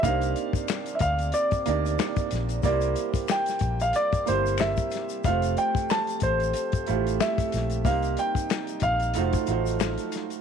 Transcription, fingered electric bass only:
X:1
M:4/4
L:1/16
Q:"Swing 16ths" 1/4=92
K:Cdor
V:1 name="Fingered electric bass" clef=bass
C,,2 z4 D,,2 z2 D,,2 z2 B,,,2 | C,,2 z4 B,,,2 z2 G,,,3 z3 | F,,,2 z4 A,,,2 z2 A,,,2 z2 B,,,2 | C,,2 z4 B,,,2 F,,, z A,,,3 z3 |]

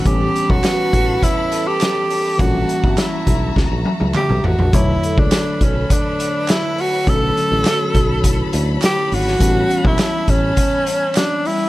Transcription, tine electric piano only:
X:1
M:4/4
L:1/8
Q:1/4=103
K:Bm
V:1 name="Tine electric piano" clef=bass
[E,G,B,C]8 | [E,G,^A,C]8 | [D,F,A,c]8 | [D,F,A,C]8 |
[E,G,B,C]8 |]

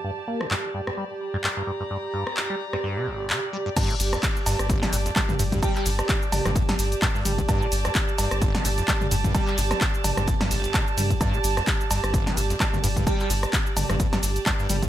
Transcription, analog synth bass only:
X:1
M:4/4
L:1/16
Q:"Swing 16ths" 1/4=129
K:Gm
V:1 name="Analog synth bass" clef=bass
z16 | z16 | z2 G,,, z3 G,,, G,,, z2 G,,, z3 G,,, z | z2 G,,, z3 G,,, G,,, z2 G,,, z3 G,,, z |
z2 G,,, z3 G,,, G,,, z2 G,,, z3 G,,, z | z2 G,,, z3 G,,, G,,, z2 G,,, z3 G,, z | z2 G,,, z3 G,,, G,,, z2 G,,, z3 G,,, z | z2 G,,, z3 G,,, G,,, z2 G,,, z3 G,,, z |]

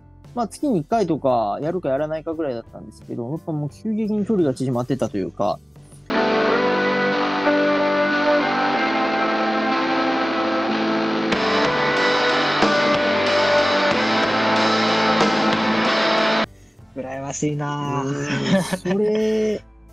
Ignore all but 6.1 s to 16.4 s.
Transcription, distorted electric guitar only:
X:1
M:4/4
L:1/8
Q:1/4=93
K:Am
V:1 name="Distorted electric guitar" clef=bass
[G,,D,G,B,D]3 [G,,D,G,B,D]3 [G,,D,G,B,D]2 | [A,,E,A,CE]3 [A,,E,A,CE]3 [A,,E,A,CE]2 | [G,,D,G,B,D]3 [G,,D,G,B,D]3 [G,,D,G,B,D]2 | [A,,E,A,CE]3 [A,,E,A,CE]3 [A,,E,A,CE]2 |]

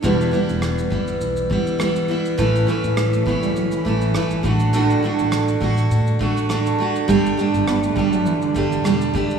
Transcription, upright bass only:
X:1
M:4/4
L:1/16
Q:"Swing 16ths" 1/4=102
K:Edor
V:1 name="Upright bass" clef=bass
E,,,2 z E,,,3 G,,,2 B,,,2 G,,,4 z2 | A,,,2 z A,,,3 C,,3 z A,,,2 G,,,2 A,,,2- | A,,,2 z A,,,3 A,,,2 A,,2 A,,,4 z2 | G,,,2 z G,,,3 G,,,3 z G,,,2 E,,,2 C,,2 |]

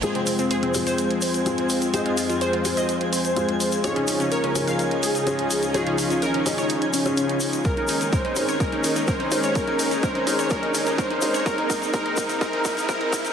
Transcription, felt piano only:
X:1
M:4/4
L:1/16
Q:1/4=126
K:Fm
V:1 name="Felt piano"
[A,CFA]6 [A,CFA]6 [A,CFA]4 | [A,CFA]6 [A,CFA]6 [A,CFA]4 | [DEFA]6 [DEFA]6 [DEFA]4 | [DEFA]6 [DEFA]4- [DEFA] [DEFA]4- [DEFA] |
[DEAB]6 [DEAB]2 [DEAB]6 [DEAB]2 | [DEAB]6 [DEAB]2 [DEAB]6 [DEAB]2 | [CEAB]4 [CEAB]4 [CEAB]4 [CEAB]4 |]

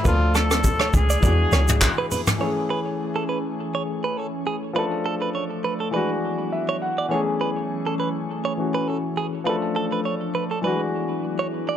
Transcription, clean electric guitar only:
X:1
M:4/4
L:1/16
Q:"Swing 16ths" 1/4=102
K:A
V:1 name="Clean electric guitar"
B z A z2 c z d d z c z2 B B z | c z B z2 A B z2 c z B A z G z | B z A B c z B A B2 z3 c z d | c z B z2 A B z2 c z B A z G z |
B z A B c z B A B2 z3 c z d |]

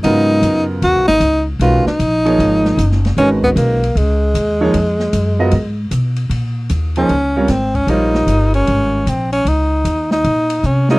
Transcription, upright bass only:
X:1
M:4/4
L:1/8
Q:"Swing" 1/4=153
K:C#mix
V:1 name="Upright bass" clef=bass
G,,2 F,,2 (3D,, B,,, G,,, C,,2 | B,,, z A,,,2 G,,,2 F,,,2 | G,,,2 B,,,2 C,,2 D,,2 | E,,2 F,,2 G,,2 B,,2 |
[K:Bbdor] B,,2 E,,2 D,,2 A,,,2 | B,,,2 G,,,2 A,,,2 B,,,2 | D,,2 E,,2 B,,2 C,2 |]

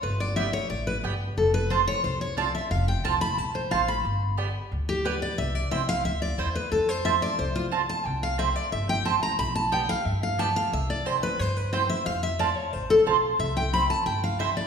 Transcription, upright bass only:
X:1
M:4/4
L:1/8
Q:1/4=180
K:C
V:1 name="Upright bass" clef=bass
G,,,4 A,,,2 G,,,2 | F,,,4 C,,4 | F,,,2 C,,2 B,,,2 A,,,2 | G,,,4 D,,4 |
C,,2 C,,2 D,,2 E,,2 | F,,4 C,,4 | C,,4 G,,,4 | B,,,4 G,,4 |
C,,4 G,,4 | F,,4 A,,,2 B,,,2 | C,,4 G,,,4 |]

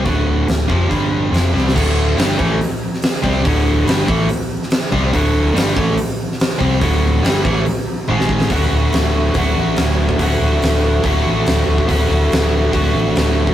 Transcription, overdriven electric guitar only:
X:1
M:4/4
L:1/8
Q:1/4=142
K:Dmix
V:1 name="Overdriven electric guitar" clef=bass
[D,,A,,D,]2 [D,,A,,] [=F,,C,=F,] [G,,D,G,]2 [F,,C,F,] [C,G,C] | [D,,A,,D,]2 [G,,D,G,] [A,,E,A,] z3 [C,G,C] | [D,,A,,D,]2 [G,,D,G,] [A,,E,A,] z3 [C,G,C] | [D,,A,,D,]2 [G,,D,G,] [A,,E,A,] z3 [C,G,C] |
[D,,A,,D,]2 [G,,D,G,] [A,,E,A,] z2 [^G,,^D,^G,]2 | [D,,A,,D,A,F]4 [D,,A,,D,A,F]4 | [D,,A,,D,A,F]4 [D,,A,,D,A,F]4 | [D,,A,,D,A,F]4 [D,,A,,D,A,F]4 |]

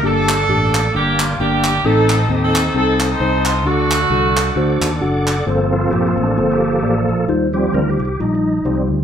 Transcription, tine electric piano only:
X:1
M:4/4
L:1/8
Q:"Swing" 1/4=132
K:Gm
V:1 name="Tine electric piano"
[B,DG] z [B,DG] z [B,DG] z [B,DG] z | [CEA] z [CEA] z [CEA] z [CEc] z | [D^FA] z [DFA] z [DFc] z [DFA] z | [B,FAc] [B,FAc] [B,FAc] z [B,FAc] z [B,FAd] z |
[G,EFc] [G,EFc] [G,EFc] z [G,EFe] z [G,EFG] z |]
V:2 name="Tine electric piano" clef=bass
G,,3 z4 z | A,,3 z4 z | D,3 z2 a ^f2 | G,,3 z4 z |
E,3 z4 z |]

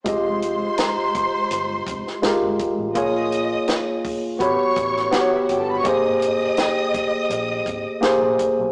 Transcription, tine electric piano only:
X:1
M:4/4
L:1/8
Q:"Swing 16ths" 1/4=83
K:Fm
V:1 name="Tine electric piano"
[A,FGe]3 z3 [A,FGB]2 | [B,FAd]3 z [=B,^FG^c]2 [B,FG=Bc]2 | [B,GAc]3 z3 [B,GAc]2 |]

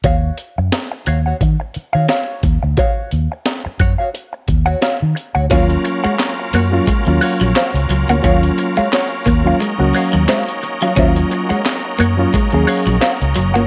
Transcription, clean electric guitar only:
X:1
M:4/4
L:1/16
Q:"Swing 16ths" 1/4=88
K:Ebm
V:1 name="Clean electric guitar" clef=bass
z16 | z16 | D z2 A, z2 B, z A, z2 G, z2 G, B, | D z2 A, z2 B, z A, z2 G, A, z2 G, |
D z2 A, z2 B, z A, z2 G, z2 G, B, |]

